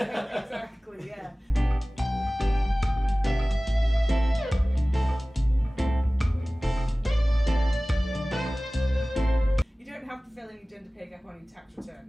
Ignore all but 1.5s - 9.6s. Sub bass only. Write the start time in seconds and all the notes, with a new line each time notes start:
Already playing: A1
1.99 B1
2.41 G1
2.67 F1
2.83 G1
3.67 A1
4.10 A1
4.52 C2
5.36 A1
5.79 C2
6.05 C2
6.21 E2
6.63 E1
7.05 A1
7.48 A1
7.89 B1
8.75 C2
9.17 A1
9.43 G1
9.59 A1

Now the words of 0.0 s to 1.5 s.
exactly. Yeah,